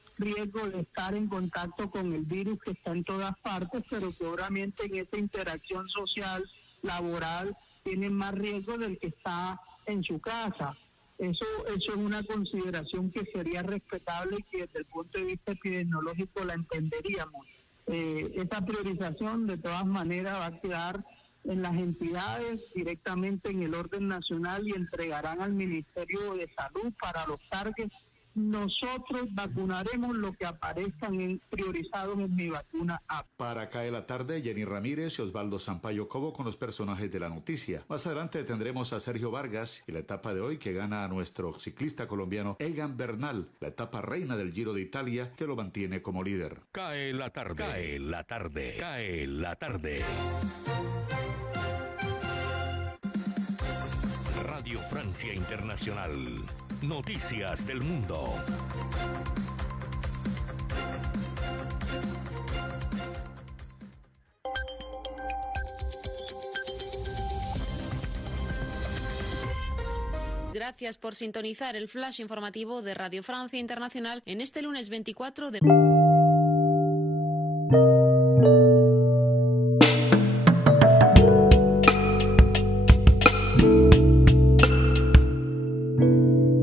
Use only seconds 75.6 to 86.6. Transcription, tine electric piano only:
75.61 D#3 D4
75.67 G4 F5
77.70 C3 C4 A#4
77.74 D#5
78.37 B2 B3
78.43 A4 D5
80.68 D5
80.83 E5
81.02 F#5
81.13 G3 F#4
81.18 A4 A#4
81.28 B4
83.54 C3 B3
83.59 D4 E4 A4
85.98 C3 B3 D4 E4 B4

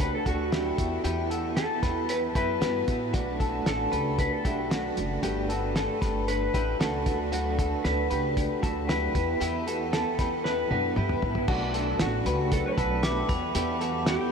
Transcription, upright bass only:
0.26 D2
0.79 E2
1.05 E2
1.83 E2
2.35 F#2
2.61 G2
2.88 A2
3.14 B1
3.67 A1
3.93 C#2
4.45 B1
4.98 F#1
5.23 G1
6.02 G1
6.54 A1
6.80 C#2
7.06 D2
7.85 D2
8.11 C#2
8.63 D2
9.15 E2
9.41 E2
10.19 E2
10.71 F#2
10.97 G2
11.23 A2
11.48 B1
12.00 A1
12.26 C#2
12.78 B1
13.29 E2
13.55 E2

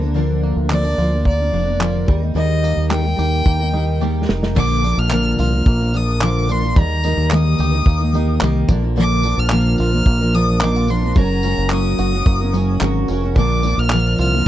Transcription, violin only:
0.71 D5
1.27 D5
2.37 D#5
2.91 G5
4.58 D6
4.99 F6
5.40 F6
5.97 D#6
6.23 D6
6.52 C6
6.79 A#5
7.34 D#6
9.00 D6
9.39 F6
9.80 F6
10.35 D#6
10.62 D6
10.90 C6
11.17 A#5
11.72 D#6
13.38 D6
13.79 F6
14.20 F6

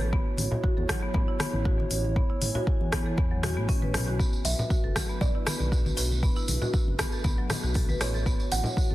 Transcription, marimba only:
0.01 A4
0.13 B3
0.64 F#4
0.77 A4
0.89 F#3
1.03 B3
1.14 B3
1.28 E4
1.40 B3
1.65 F#4
2.16 B3
2.30 E4
2.55 F#4
2.92 B3
3.06 A4
3.18 B3
3.31 F#3
3.43 F#4
3.57 B3
3.69 C#4
3.82 B4
3.94 B3
4.08 F#4
4.19 B3
4.70 F#4
4.84 A4
4.96 F#3
5.09 B3
5.35 E4
5.47 B3
5.72 F#4
6.23 B3
6.37 E4
6.62 F#4
6.99 B3
7.13 A4
7.24 B3
7.38 F#3
7.50 B3
7.63 F#4
7.75 A4
7.89 B4
8.01 B3
8.14 A4
8.26 B3
8.77 F#4
8.91 A4

